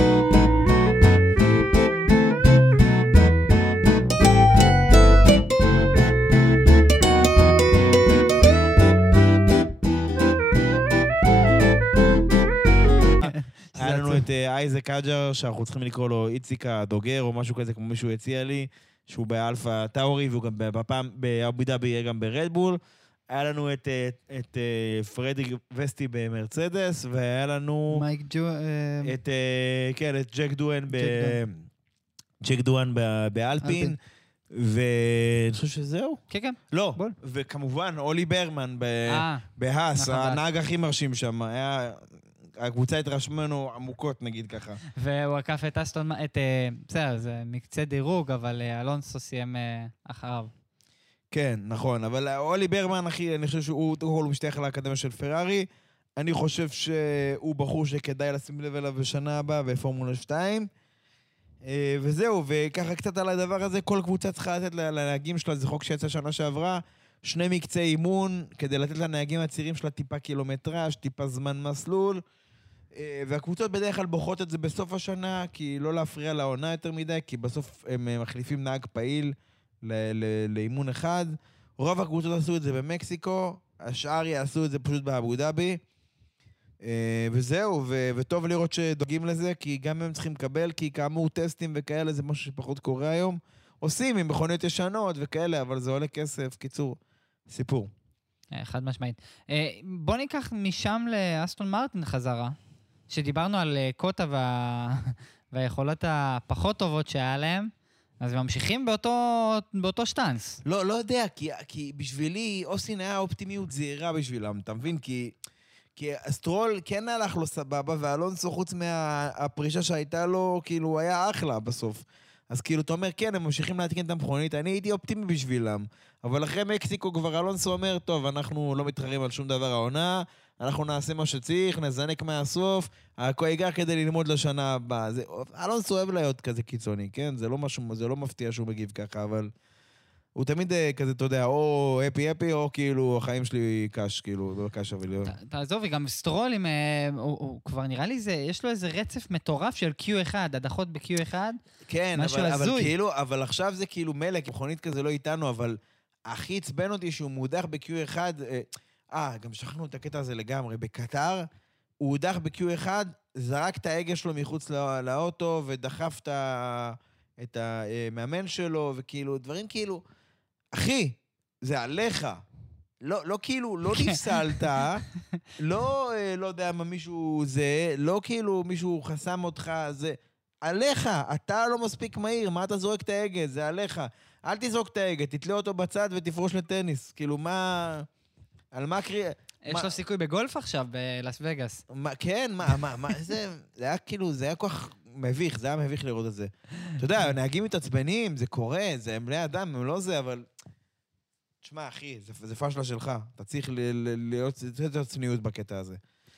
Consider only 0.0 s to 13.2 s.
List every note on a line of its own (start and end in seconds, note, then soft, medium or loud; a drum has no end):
0.00 0.30 B1 medium
0.00 0.18 B2 medium
0.00 0.18 F#3 medium
0.00 0.19 A3 medium
0.00 0.19 D#4 medium
0.00 0.67 D#4 medium
0.00 0.19 F#4 medium
0.00 0.19 B4 medium
0.00 0.87 B4 medium
0.31 0.66 A1 medium
0.31 0.44 B2 medium
0.31 0.44 F#3 medium
0.31 0.44 A3 medium
0.31 0.44 D#4 medium
0.31 0.44 F#4 medium
0.31 0.44 B4 medium
0.66 1.01 B1 medium
0.66 0.89 B2 medium
0.66 0.89 F#3 medium
0.66 0.89 A3 medium
0.66 0.89 D#4 medium
0.66 0.88 F#4 medium
0.66 0.89 F#4 medium
0.66 0.89 B4 medium
0.87 1.35 A4 medium
1.01 1.36 F#2 medium
1.01 1.14 B2 medium
1.01 1.14 F#3 medium
1.01 1.14 A3 medium
1.01 1.15 D#4 medium
1.01 1.15 F#4 medium
1.01 1.15 B4 medium
1.36 1.58 A2 medium
1.36 1.60 E3 medium
1.36 1.60 A3 medium
1.36 1.60 C4 medium
1.36 1.60 E4 medium
1.36 2.10 G4 loud
1.36 1.60 A4 medium
1.59 muted upright bass stroke soft
1.73 2.07 E3 medium
1.73 1.85 E3 medium
1.73 1.85 A3 medium
1.73 1.85 C4 medium
1.73 1.85 E4 medium
1.73 1.85 A4 medium
2.08 2.43 D3 medium
2.08 2.30 E3 medium
2.08 2.30 A3 medium
2.08 2.30 C4 medium
2.08 2.30 E4 medium
2.08 2.30 A4 medium
2.31 2.74 C5 medium
2.44 2.78 C3 medium
2.44 2.56 E3 medium
2.44 2.56 A3 medium
2.44 2.56 C4 medium
2.44 2.56 E4 medium
2.44 2.56 A4 medium
2.73 2.80 G#4 medium
2.79 3.13 B2 medium
2.79 3.00 B2 medium
2.79 3.00 F#3 medium
2.79 3.01 A3 medium
2.79 3.01 D#4 medium
2.79 3.01 F#4 medium
2.79 3.14 A4 medium
2.79 3.01 B4 medium
3.14 3.48 E2 medium
3.14 3.26 B2 medium
3.14 3.26 F#3 medium
3.14 3.27 A3 medium
3.14 3.27 D#4 medium
3.14 3.27 F#4 medium
3.14 3.51 B4 medium
3.14 3.27 B4 medium
3.49 3.83 F#2 medium
3.49 3.71 B2 medium
3.49 3.71 F#3 medium
3.49 3.71 A3 medium
3.49 3.71 D#4 medium
3.49 3.71 F#4 medium
3.49 4.07 A4 medium
3.49 3.71 B4 medium
3.84 4.19 B1 medium
3.84 3.96 B2 medium
3.84 3.96 F#3 medium
3.84 3.97 A3 medium
3.84 3.97 D#4 medium
3.84 3.97 F#4 medium
3.84 3.97 B4 medium
4.10 4.22 D#5 medium
4.20 4.54 A1 medium
4.20 4.41 E3 medium
4.20 4.42 G3 medium
4.20 4.42 C4 medium
4.20 4.42 E4 medium
4.20 4.48 G4 medium
4.20 4.42 A4 medium
4.24 4.55 G5 medium
4.49 4.57 A#4 medium
4.54 4.88 F#1 medium
4.54 4.67 E3 medium
4.54 4.67 G3 medium
4.54 4.68 C4 medium
4.54 4.68 E4 medium
4.54 4.68 A4 medium
4.54 5.36 B4 medium
4.60 4.91 F#5 medium
4.89 5.24 G1 medium
4.89 5.12 E3 medium
4.89 5.12 G3 medium
4.89 5.12 C4 medium
4.89 5.12 E4 medium
4.89 5.12 A4 medium
4.93 5.25 E5 medium
5.25 5.45 A1 medium
5.25 5.37 E3 medium
5.25 5.38 G3 medium
5.25 5.37 C4 medium
5.25 5.38 E4 medium
5.25 5.38 A4 loud
5.25 5.34 D5 medium
5.46 6.51 C5 medium
5.46 muted upright bass stroke soft
5.59 5.95 F#1 medium
5.59 5.82 C3 medium
5.59 5.82 E3 medium
5.59 5.83 F#3 medium
5.59 5.82 A3 medium
5.59 5.83 C4 medium
5.59 5.83 E4 medium
5.59 5.83 F#4 medium
5.59 5.83 A4 medium
5.59 5.96 C5 loud
5.94 6.29 B1 medium
5.94 6.08 C3 medium
5.94 6.08 E3 medium
5.94 6.08 F#3 medium
5.94 6.08 A3 medium
5.94 6.08 C4 medium
5.94 6.08 E4 medium
5.94 6.08 F#4 medium
5.94 7.02 A4 medium
5.94 6.08 A4 loud
6.30 6.65 C2 medium
6.30 6.53 C3 medium
6.30 6.53 E3 medium
6.30 6.52 F#3 medium
6.30 6.53 A3 medium
6.30 6.53 C4 medium
6.30 6.53 E4 medium
6.30 6.53 F#4 medium
6.30 6.53 A4 medium
6.66 7.01 D2 medium
6.66 6.78 C3 medium
6.66 6.78 E3 medium
6.66 6.78 F#3 medium
6.66 6.78 A3 medium
6.66 6.78 C4 medium
6.66 6.79 E4 loud
6.66 6.78 F#4 loud
6.66 6.79 A4 medium
6.90 6.95 D5 medium
7.01 7.36 D#2 medium
7.01 7.24 B2 medium
7.01 7.24 D#3 medium
7.01 7.24 F#3 medium
7.01 7.24 B3 medium
7.01 8.44 F#4 loud
7.01 7.24 F#4 medium
7.01 7.24 F#5 loud
7.05 7.24 D#4 medium
7.05 7.24 B4 medium
7.24 7.57 D#5 loud
7.36 7.71 E2 medium
7.36 7.49 B2 medium
7.36 7.49 D#3 medium
7.36 7.49 F#3 medium
7.36 7.49 B3 medium
7.36 7.50 D#4 medium
7.36 7.49 F#4 medium
7.36 7.50 B4 loud
7.59 7.92 B4 medium
7.72 8.06 F#2 medium
7.72 7.94 B2 medium
7.72 7.94 D#3 medium
7.72 7.94 F#3 medium
7.72 7.94 B3 medium
7.72 7.94 D#4 medium
7.72 7.95 F#4 medium
7.72 7.95 B4 medium
7.93 8.26 B4 medium
8.06 8.41 D#2 medium
8.06 8.19 B2 medium
8.06 8.20 D#3 medium
8.06 8.19 F#3 medium
8.06 8.20 B3 medium
8.06 8.20 D#4 loud
8.06 8.20 F#4 loud
8.06 8.20 B4 medium
8.29 8.43 D#5 medium
8.42 8.76 E2 medium
8.42 8.65 E3 medium
8.42 8.65 G3 medium
8.42 8.65 B3 medium
8.42 8.65 D4 medium
8.42 8.65 E4 medium
8.42 8.65 G4 medium
8.42 9.12 A4 medium
8.42 9.66 E5 medium
8.46 8.66 B4 medium
8.77 9.12 F#2 loud
8.77 8.90 E3 medium
8.77 8.90 G3 medium
8.77 8.90 B3 medium
8.77 8.90 D4 medium
8.77 8.90 E4 medium
8.77 8.90 G4 medium
8.77 8.90 B4 medium
9.12 9.46 G2 medium
9.12 9.34 E3 medium
9.12 9.35 G3 medium
9.12 9.35 B3 medium
9.12 9.35 D4 medium
9.12 9.35 E4 medium
9.12 9.66 G4 medium
9.12 9.36 G4 medium
9.12 9.35 B4 medium
9.47 9.68 E2 medium
9.47 9.59 E3 medium
9.47 9.59 G3 medium
9.47 9.60 B3 medium
9.47 9.60 D4 medium
9.47 9.60 E4 medium
9.47 9.60 B4 medium
9.51 9.61 G4 loud
9.69 muted upright bass stroke soft
9.83 10.39 E2 medium
9.83 10.05 E3 medium
9.83 10.05 G3 medium
9.83 10.05 B3 medium
9.83 10.05 D4 medium
9.83 10.05 E4 medium
9.83 10.06 G4 medium
9.83 10.05 B4 medium
10.08 10.19 B3 soft
10.08 10.20 D4 soft
10.08 10.20 G4 medium
10.17 10.30 E3 medium
10.17 10.30 G3 medium
10.17 10.31 B3 medium
10.17 10.31 D4 medium
10.17 10.31 E4 medium
10.17 10.31 B4 medium
10.17 10.41 C5 medium
10.21 10.31 G4 medium
10.39 10.53 A#4 medium
10.52 11.09 B1 medium
10.52 10.75 E3 medium
10.52 10.75 G3 medium
10.52 10.76 B3 medium
10.52 10.76 D4 medium
10.52 10.75 B4 medium
10.56 10.76 E4 medium
10.56 10.76 G4 medium
10.56 10.76 B4 medium
10.73 10.88 C5 medium
10.87 11.01 E3 medium
10.87 11.01 G3 medium
10.87 11.01 D4 medium
10.87 11.01 E4 medium
10.87 11.01 B4 medium
10.87 11.11 D5 medium
10.91 11.01 B3 medium
10.91 11.02 G4 medium
11.10 11.25 E5 medium
11.22 11.80 A1 medium
11.22 11.46 E3 medium
11.22 11.46 G3 medium
11.22 11.46 C4 medium
11.22 11.46 E4 medium
11.22 11.46 A4 medium
11.22 11.46 F#5 loud
11.44 11.60 E4 soft
11.44 11.60 A4 medium
11.44 11.61 E5 medium
11.49 11.60 C4 soft
11.60 11.71 E3 medium
11.60 11.71 G3 medium
11.60 11.71 C4 medium
11.60 11.71 E4 medium
11.60 11.71 A4 medium
11.60 11.80 D5 medium
11.81 11.96 B4 medium
11.93 12.50 E1 medium
11.93 12.16 E3 medium
11.93 12.16 G3 medium
11.93 12.17 C4 medium
11.93 12.17 E4 medium
11.93 12.17 A4 medium
11.93 12.15 C5 medium
12.16 12.30 E4 soft
12.28 12.41 E3 medium
12.28 12.42 G3 medium
12.28 12.42 C4 medium
12.28 12.42 E4 medium
12.28 12.52 G4 medium
12.28 12.42 A4 medium
12.50 12.66 B4 medium
12.65 13.21 F#1 medium
12.65 12.86 C#3 medium
12.65 12.87 E3 medium
12.65 12.86 F#3 medium
12.65 12.87 A#3 medium
12.65 12.87 C#4 medium
12.65 12.87 E4 medium
12.65 12.87 F#4 medium
12.65 12.87 A#4 medium
12.85 13.00 F#4 medium
12.85 13.01 G#4 medium
12.89 13.01 A#3 soft
12.89 13.01 C#4 medium
12.99 13.12 C#3 medium
12.99 13.12 E3 medium
12.99 13.12 F#3 medium
12.99 13.13 A#3 medium
12.99 13.12 C#4 medium
12.99 13.12 E4 medium
12.99 13.21 F#4 medium
12.99 13.13 F#4 medium
12.99 13.12 A#4 medium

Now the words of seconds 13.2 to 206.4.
היה שזה לנו. את אייזק הג'אר, שאנחנו צריכים לקרוא לו איציק הדוגר או משהו כזה, כמו מישהו הציע לי, שהוא באלפה טאורי והוא גם בפעם, באבו דאבי יהיה גם ברדבול. היה לנו את, אה, את אה, פרדי וסטי במרצדס, והיה לנו מייק ג'ו... אה, את, כן, את ג'ק דואן ב... ג'ק דואן באלפין, אלפין. ואני חושב שזהו. כן, כן. לא, בול. וכמובן, אולי ברמן ב- בהאס, נכון, בהאס. הנהג הכי מרשים שם, היה... הקבוצה התרשמה ממנו עמוקות, נגיד ככה. והוא עקף את אסטון, את... בסדר, זה מקצה דירוג, אבל אלונסו סיים אחריו. כן, נכון, אבל אולי ברמן, אחי, אני חושב שהוא הוא משתייך לאקדמיה של פרארי. אני חושב שהוא בחור שכדאי לשים לב אליו בשנה הבאה בפורמולה 2. אה, וזהו, וככה קצת על הדבר הזה, כל קבוצה צריכה לתת לנהגים שלה, זה חוק שיצא שנה שעברה, שני מקצי אימון, כדי לתת לנהגים הצעירים שלה טיפה קילומטראז', טיפה זמן מסלול. אה, והקבוצות בדרך כלל בוחרות את זה בסוף השנה, כי לא להפריע לעונה יותר מדי, כי בסוף הם אה, מחליפים נהג פעיל לאימון אחד. רוב הקבוצות עשו את זה במקסיקו, השאר יעשו את זה פשוט באבו דאבי. אה, וזהו, ו- וטוב לראות שדואגים לזה, כי גם הם צריכים לקבל, כי כאמור טסטים וכאלה זה משהו שפחות קורה היום. עושים עם מכוניות ישנות וכאלה, אבל זה עולה כסף. קיצור, סיפור. אה, חד משמעית. אה, בוא ניקח משם לאסטון מרטין חזרה, שדיברנו על קוטה וה... והיכולות הפחות טובות שהיה להם, אז הם ממשיכים באותו, באותו שטאנס. לא, לא יודע, כי, כי בשבילי אוסטין היה אופטימיות זהירה בשבילם, אתה מבין? כי, כי סטרול כן הלך לו סבבה, ואלונסו, חוץ מהפרישה שהייתה לו, כאילו, הוא היה אחלה בסוף. אז כאילו, אתה אומר, כן, הם ממשיכים להתקין את המכונית, אני הייתי אופטימי בשבילם. אבל אחרי מקסיקו כבר אלונסו אומר, טוב, אנחנו לא מתחרים על שום דבר העונה, אנחנו נעשה מה שצריך, נזנק מהסוף, הכל ייגע כדי ללמוד לשנה הבאה. זה, אלונסו אוהב להיות כזה קיצוני, כן? זה לא משהו, זה לא מפתיע שהוא מגיב ככה, אבל... הוא תמיד אה, כזה, אתה יודע, או happy happy, או כאילו, החיים שלי קש, כאילו, לא קש אבל... ת- תעזוב, וגם סטרול, עם, אה, הוא, הוא כבר נראה לי זה, יש לו איזה רצף מטורף של Q1, הדחות ב-Q1. כן, משהו אבל. כאילו, אבל עכשיו זה כאילו כי מכונית כזה לא איתנו, אבל הכי עצבן אותי שהוא מודח ב-Q1, אה, אה, גם שכחנו את הקטע הזה לגמרי, בקטר, הוא הודח ב-Q1, זרק את ההגה שלו מחוץ לא, לאוטו, ודחף את המאמן שלו, וכאילו, דברים כאילו, אחי, זה עליך. לא, לא כאילו, לא נפסלת, לא, אה, לא יודע מה מישהו זה, לא כאילו מישהו חסם אותך, זה... עליך, אתה לא מספיק מהיר, מה אתה זורק את ההגה? זה עליך. אל תזרוק את ההגה, תתלה אותו בצד ותפרוש לטניס. כאילו, מה... על מה קריאה... יש מה- לו סיכוי בגולף עכשיו בלאס וגאס. מה, כן, מה, מה, מה, זה, זה היה כאילו, זה היה כל כך מביך, זה היה מביך לראות את זה. אתה יודע, נהגים מתעצבנים, זה קורה, זה הם בני אדם, הם לא זה, אבל... תשמע, אחי, זה, זה פשלה שלך. אתה צריך להיות יותר צניעות בקטע הזה.